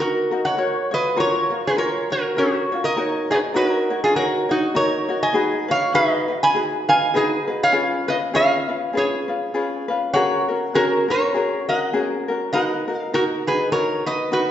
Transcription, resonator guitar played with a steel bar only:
0.00 F#4 A#4
0.45 C#5 F#5
0.94 B4 D#5
1.20 A#4 C#5
1.67 G#4 B4
1.78 A#4 C#5
2.12 F#4 A#4
2.38 C#4 F#4
2.84 A#4 D#5
3.31 G#4 B4
3.56 F#4 A#4
4.04 F4 G#4
4.16 F#4 A#4
4.51 D#4 F#4
4.76 A#4 C#5
5.23 D#5 G#5
5.71 C#5 F5
5.95 B4 E5
6.12 D#5
6.43 G#5 B5
6.89 F5 G#5
7.16 D#4 G#4
7.63 C#5 F5
8.08 B4 D#5
8.35 C#5 F5
8.97 G#4 C#5
10.13 C#5 F#5
10.75 F#4 A#4
11.10 A#4 C#5
11.69 D#5 F#5
12.53 D#5 F#5
12.96 F5
13.14 F#4 A#4
13.47 G#4 B4
13.72 A#4 C#5
14.06 B4 D#5
14.33 F#4 B4

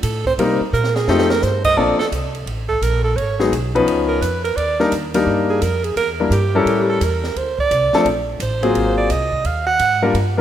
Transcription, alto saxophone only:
0.03 A4
0.26 C5
0.73 A#4
0.95 G#4
1.08 A4
1.30 A#4
1.43 C5
1.65 D#5
1.78 D5
1.99 A4
2.69 A4
2.83 A#4
3.04 A4
3.16 C#5
4.08 A#4
4.22 B4
4.44 A#4
4.56 D5
5.50 G#4
5.62 A#4
5.84 G#4
5.97 A#4
6.33 G4
6.89 A4
7.04 A#4
7.38 C5
7.60 D5
8.42 C5
8.98 D5
9.11 D#5
9.46 F5
9.67 F#5

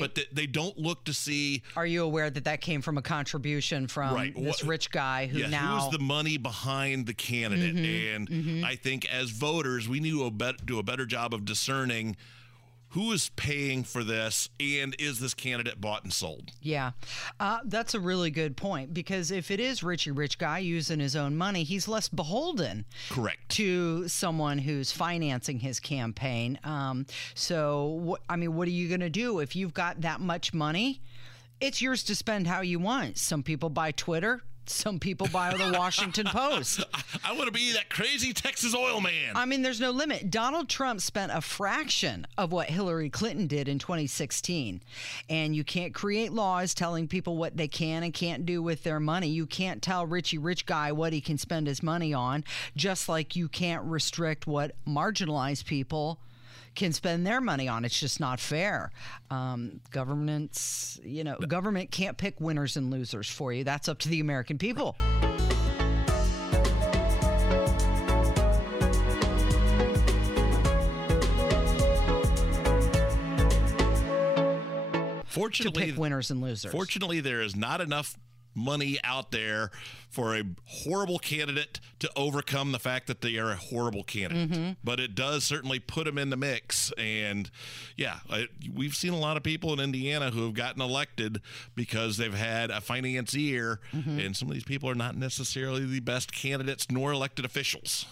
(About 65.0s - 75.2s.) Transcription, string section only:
66.08 F#3 C#4 E4 A4
68.37 G#3 D#4 F#4 B4
70.65 E3 B3 C#4 G#4
72.94 A3

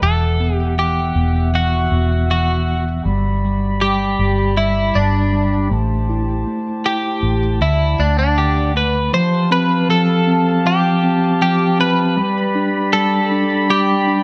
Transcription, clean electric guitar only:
0.03 A4
0.55 G4
0.79 G4
1.55 F#4
2.31 F#4
3.81 G4
4.57 E4
4.95 D4
6.86 G4
7.62 E4
8.00 D4
8.19 D4
8.38 G4
8.77 B4
9.14 C5
9.52 B4
9.90 A4
10.67 G4
11.42 G4
11.81 B4
12.93 A4
13.70 G4

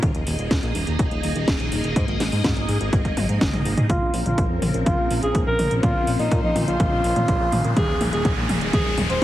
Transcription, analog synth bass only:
0.02 D#1
0.15 D#1
0.27 D#1
0.39 D#1
0.51 D#1
0.63 A#1
0.75 D#1
0.87 D#1
0.99 D#1
1.11 D#1
1.23 D#1
1.36 D#1
1.48 D#1
1.60 D#1
1.72 D#1
1.84 D#1
1.96 G#2
2.08 G#1
2.20 G#1
2.32 G#2
2.44 G#2
2.57 G#1
2.69 G#2
2.81 G#1
2.93 G#1
3.05 G#1
3.17 G#1
3.29 G#2
3.41 G#1
3.53 G#1
3.65 G#1
3.77 G#2
3.90 A#1
4.02 A#1
4.14 A#1
4.26 A#1
4.38 A#1
4.50 F2
4.62 A#1
4.74 A#1
4.86 A#1
4.99 A#1
5.11 A#1
5.23 A#1
5.35 A#1
5.47 A#1
5.59 A#1
5.71 A#1
5.83 A#2
5.95 A#1
6.07 A#1
6.19 A#2
6.32 A#2
6.44 A#1
6.56 A#2
6.68 A#1
6.80 A#1
6.92 A#1
7.04 A#1
7.16 A#2
7.28 A#1
7.40 A#1
7.52 A#1
7.65 A#2
7.77 D#1
7.89 D#1
8.01 D#1
8.13 D#1
8.25 D#1
8.37 A#1
8.49 D#1
8.61 D#1
8.73 D#1
8.85 D#1
8.98 D#1
9.10 D#1

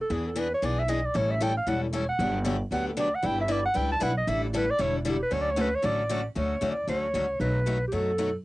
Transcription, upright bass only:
0.10 E2
0.62 B1
1.15 A1
1.67 E1
2.19 G1
2.71 D2
3.23 G1
3.76 C#2
4.01 B1
4.27 A1
4.79 E1
5.32 D2
5.84 A1
6.36 D2
6.62 E2
6.88 D2
7.14 C#2
7.40 B1
7.93 F#2

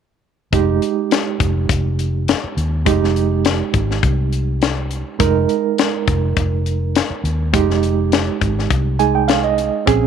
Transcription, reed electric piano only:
0.52 G#3 D#4 G4
2.86 G#3 D#4 G4
5.19 G#3 D#4 A#4
7.53 G#3 D#4 G4
8.99 G#3 D#4 G#4 G#5
9.15 G5
9.28 F5
9.44 D#5
9.86 C4 C#4 G#4

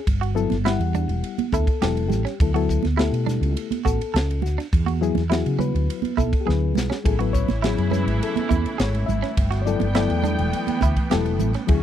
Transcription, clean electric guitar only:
0.21 F#4
0.65 E4
0.95 D4
1.54 E4
1.82 G4
2.25 C#4
2.54 F#4
2.97 E4
3.26 D4
3.85 F#4
4.14 A4
4.58 D4
4.86 F#4
5.30 E4
5.59 C#4
6.17 E4
6.47 G#4
6.90 C#4
7.19 F#4
7.62 E4
7.92 C#4
8.49 E4
8.78 G#4
9.22 C#4
9.51 F#4
9.95 E4
10.24 D4
10.83 E4
11.11 G4
11.55 C#4

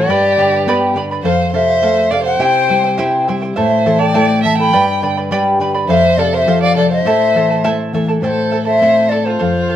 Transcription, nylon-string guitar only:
0.08 G2
0.37 D3
0.67 B3
0.95 D3
1.23 F2
1.53 C3
1.82 A3
2.11 C3
2.39 C3
2.70 G3
2.99 E4
3.29 G3
3.58 A2
3.86 E3
4.16 A3
4.44 E3
4.74 G2
5.03 D3
5.31 G3
5.60 D3
5.88 F2
6.17 C3
6.46 F3
6.75 C3
7.05 A2
7.35 E3
7.64 A3
7.93 E3
8.22 A2
8.81 A3 C4 E4
9.40 F2

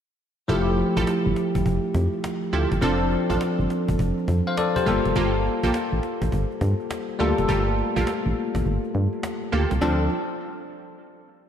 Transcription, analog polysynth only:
0.49 E4 F4 G4 A4
0.96 E4 F4 G4 A4
2.53 E4 F4 G4 A4
2.82 C4 D4 F4 A4
3.29 C4 D4 F4 A4
4.86 A#3 F4 G4 A4
5.16 A#3 F4 G4 A4
5.63 A#3 F4 G4 A4
7.19 A#3 F4 G4 A4
7.48 A#3 F4 G4 A4
7.96 A#3 F4 G4 A4
9.52 A#3 F4 G4 A4
9.81 C4 D4 F4 A4

